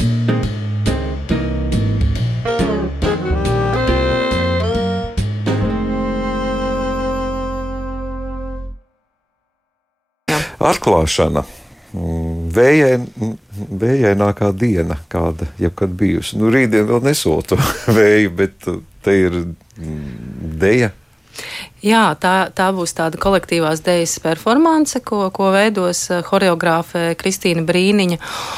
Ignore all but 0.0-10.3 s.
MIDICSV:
0, 0, Header, 1, 7, 480
1, 0, Start_track
1, 0, Key_signature, -4, "minor"
1, 0, Tempo, 431655
1, 485, Time_signature, 4, 2, 24, 8
1, 11429, End_track
2, 0, Start_track
2, 0, Title_t, "Alto saxophone"
2, 0, Program_c, 0, 65
2, 2751, Note_on_c, 0, 70, 80
2, 3182, Note_off_c, 0, 70, 0
2, 3397, Note_on_c, 0, 68, 80
2, 3485, Note_off_c, 0, 68, 0
2, 3612, Note_on_c, 0, 66, 58
2, 3724, Note_on_c, 0, 67, 91
2, 3741, Note_off_c, 0, 66, 0
2, 4183, Note_on_c, 0, 72, 112
2, 4199, Note_off_c, 0, 67, 0
2, 5130, Note_off_c, 0, 72, 0
2, 5152, Note_on_c, 0, 70, 84
2, 5734, Note_off_c, 0, 70, 0
2, 6256, Note_on_c, 0, 72, 80
2, 9663, Note_off_c, 0, 72, 0
2, 11429, End_track
3, 0, Start_track
3, 0, Title_t, "Tenor saxophone"
3, 0, Program_c, 1, 66
3, 2726, Note_on_c, 1, 58, 83
3, 3169, Note_off_c, 1, 58, 0
3, 3390, Note_on_c, 1, 56, 63
3, 3480, Note_off_c, 1, 56, 0
3, 3569, Note_on_c, 1, 54, 62
3, 3691, Note_on_c, 1, 55, 76
3, 3708, Note_off_c, 1, 54, 0
3, 4154, Note_on_c, 1, 60, 89
3, 4171, Note_off_c, 1, 55, 0
3, 5108, Note_off_c, 1, 60, 0
3, 5115, Note_on_c, 1, 58, 68
3, 5715, Note_off_c, 1, 58, 0
3, 6236, Note_on_c, 1, 60, 65
3, 9642, Note_off_c, 1, 60, 0
3, 11429, End_track
4, 0, Start_track
4, 0, Title_t, "Hollow-body jazz guitar"
4, 0, Program_c, 2, 26
4, 316, Note_on_c, 2, 51, 75
4, 320, Note_on_c, 2, 56, 71
4, 325, Note_on_c, 2, 60, 85
4, 466, Note_off_c, 2, 51, 0
4, 467, Note_off_c, 2, 56, 0
4, 470, Note_off_c, 2, 60, 0
4, 966, Note_on_c, 2, 56, 56
4, 967, Note_on_c, 2, 51, 46
4, 978, Note_on_c, 2, 60, 64
4, 1250, Note_off_c, 2, 51, 0
4, 1250, Note_off_c, 2, 56, 0
4, 1256, Note_off_c, 2, 60, 0
4, 1450, Note_on_c, 2, 52, 58
4, 1459, Note_on_c, 2, 58, 56
4, 1463, Note_on_c, 2, 63, 69
4, 2179, Note_off_c, 2, 52, 0
4, 2184, Note_off_c, 2, 58, 0
4, 2185, Note_off_c, 2, 63, 0
4, 2889, Note_on_c, 2, 53, 50
4, 2898, Note_on_c, 2, 56, 54
4, 2905, Note_on_c, 2, 61, 61
4, 3170, Note_off_c, 2, 53, 0
4, 3175, Note_off_c, 2, 56, 0
4, 3178, Note_off_c, 2, 61, 0
4, 3367, Note_on_c, 2, 51, 54
4, 3384, Note_on_c, 2, 60, 60
4, 4097, Note_off_c, 2, 51, 0
4, 4106, Note_off_c, 2, 60, 0
4, 4310, Note_on_c, 2, 58, 45
4, 4322, Note_on_c, 2, 65, 42
4, 4325, Note_on_c, 2, 67, 50
4, 5049, Note_off_c, 2, 58, 0
4, 5055, Note_off_c, 2, 65, 0
4, 5056, Note_off_c, 2, 67, 0
4, 6084, Note_on_c, 2, 51, 58
4, 6088, Note_on_c, 2, 56, 71
4, 6094, Note_on_c, 2, 60, 66
4, 6195, Note_off_c, 2, 51, 0
4, 6208, Note_on_c, 2, 51, 55
4, 6230, Note_off_c, 2, 56, 0
4, 6233, Note_off_c, 2, 60, 0
4, 6277, Note_on_c, 2, 56, 50
4, 6337, Note_on_c, 2, 60, 54
4, 9659, Note_off_c, 2, 51, 0
4, 9728, Note_off_c, 2, 56, 0
4, 9788, Note_off_c, 2, 60, 0
4, 11429, End_track
5, 0, Start_track
5, 0, Title_t, "Upright bass"
5, 0, Program_c, 3, 32
5, 0, Note_on_c, 3, 46, 94
5, 467, Note_off_c, 3, 46, 0
5, 480, Note_on_c, 3, 44, 76
5, 947, Note_off_c, 3, 44, 0
5, 959, Note_on_c, 3, 37, 82
5, 1426, Note_off_c, 3, 37, 0
5, 1442, Note_on_c, 3, 36, 71
5, 1908, Note_off_c, 3, 36, 0
5, 1926, Note_on_c, 3, 32, 90
5, 2389, Note_off_c, 3, 32, 0
5, 2399, Note_on_c, 3, 34, 80
5, 2695, Note_off_c, 3, 34, 0
5, 2881, Note_on_c, 3, 37, 91
5, 3346, Note_off_c, 3, 37, 0
5, 3358, Note_on_c, 3, 41, 70
5, 3825, Note_off_c, 3, 41, 0
5, 3833, Note_on_c, 3, 34, 81
5, 4302, Note_off_c, 3, 34, 0
5, 4313, Note_on_c, 3, 36, 85
5, 4611, Note_off_c, 3, 36, 0
5, 4792, Note_on_c, 3, 41, 89
5, 5262, Note_off_c, 3, 41, 0
5, 5274, Note_on_c, 3, 42, 76
5, 5572, Note_off_c, 3, 42, 0
5, 5753, Note_on_c, 3, 44, 85
5, 6223, Note_off_c, 3, 44, 0
5, 6246, Note_on_c, 3, 29, 83
5, 9652, Note_off_c, 3, 29, 0
5, 11429, End_track
6, 0, Start_track
6, 0, Title_t, "Muted upright bass strokes"
6, 2714, Note_on_c, 9, 29, 37
6, 2825, Note_off_c, 9, 29, 0
6, 4632, Note_on_c, 9, 29, 34
6, 4743, Note_off_c, 9, 29, 0
6, 5593, Note_on_c, 9, 29, 38
6, 5705, Note_off_c, 9, 29, 0
6, 11429, End_track
7, 0, Start_track
7, 0, Title_t, "Drums"
7, 0, Note_on_c, 9, 36, 25
7, 109, Note_off_c, 9, 36, 0
7, 478, Note_on_c, 9, 36, 20
7, 478, Note_on_c, 9, 51, 58
7, 589, Note_off_c, 9, 36, 0
7, 590, Note_off_c, 9, 51, 0
7, 952, Note_on_c, 9, 44, 57
7, 952, Note_on_c, 9, 51, 62
7, 959, Note_on_c, 9, 36, 17
7, 1064, Note_off_c, 9, 44, 0
7, 1064, Note_off_c, 9, 51, 0
7, 1070, Note_off_c, 9, 36, 0
7, 1433, Note_on_c, 9, 51, 53
7, 1440, Note_on_c, 9, 36, 23
7, 1544, Note_off_c, 9, 51, 0
7, 1552, Note_off_c, 9, 36, 0
7, 1912, Note_on_c, 9, 44, 57
7, 1912, Note_on_c, 9, 51, 63
7, 1921, Note_on_c, 9, 36, 20
7, 2023, Note_off_c, 9, 44, 0
7, 2023, Note_off_c, 9, 51, 0
7, 2032, Note_off_c, 9, 36, 0
7, 2233, Note_on_c, 9, 51, 47
7, 2239, Note_on_c, 9, 36, 63
7, 2345, Note_off_c, 9, 51, 0
7, 2350, Note_off_c, 9, 36, 0
7, 2394, Note_on_c, 9, 51, 59
7, 2401, Note_on_c, 9, 36, 24
7, 2505, Note_off_c, 9, 51, 0
7, 2512, Note_off_c, 9, 36, 0
7, 2878, Note_on_c, 9, 44, 46
7, 2878, Note_on_c, 9, 51, 57
7, 2881, Note_on_c, 9, 36, 19
7, 2989, Note_off_c, 9, 44, 0
7, 2989, Note_off_c, 9, 51, 0
7, 2993, Note_off_c, 9, 36, 0
7, 3355, Note_on_c, 9, 51, 53
7, 3359, Note_on_c, 9, 36, 20
7, 3359, Note_on_c, 9, 38, 35
7, 3466, Note_off_c, 9, 51, 0
7, 3470, Note_off_c, 9, 38, 0
7, 3471, Note_off_c, 9, 36, 0
7, 3674, Note_on_c, 9, 36, 48
7, 3786, Note_off_c, 9, 36, 0
7, 3835, Note_on_c, 9, 44, 54
7, 3835, Note_on_c, 9, 51, 59
7, 3838, Note_on_c, 9, 36, 22
7, 3946, Note_off_c, 9, 44, 0
7, 3946, Note_off_c, 9, 51, 0
7, 3949, Note_off_c, 9, 36, 0
7, 4151, Note_on_c, 9, 51, 44
7, 4262, Note_off_c, 9, 51, 0
7, 4306, Note_on_c, 9, 51, 53
7, 4314, Note_on_c, 9, 36, 20
7, 4417, Note_off_c, 9, 51, 0
7, 4425, Note_off_c, 9, 36, 0
7, 4792, Note_on_c, 9, 44, 49
7, 4792, Note_on_c, 9, 51, 59
7, 4795, Note_on_c, 9, 36, 19
7, 4903, Note_off_c, 9, 44, 0
7, 4903, Note_off_c, 9, 51, 0
7, 4907, Note_off_c, 9, 36, 0
7, 5115, Note_on_c, 9, 51, 44
7, 5226, Note_off_c, 9, 51, 0
7, 5277, Note_on_c, 9, 36, 19
7, 5277, Note_on_c, 9, 51, 50
7, 5388, Note_off_c, 9, 36, 0
7, 5388, Note_off_c, 9, 51, 0
7, 5753, Note_on_c, 9, 44, 46
7, 5753, Note_on_c, 9, 51, 58
7, 5755, Note_on_c, 9, 36, 18
7, 5864, Note_off_c, 9, 44, 0
7, 5864, Note_off_c, 9, 51, 0
7, 5866, Note_off_c, 9, 36, 0
7, 6072, Note_on_c, 9, 51, 43
7, 6076, Note_on_c, 9, 38, 37
7, 6183, Note_off_c, 9, 51, 0
7, 6187, Note_off_c, 9, 38, 0
7, 11429, End_track
0, 0, End_of_file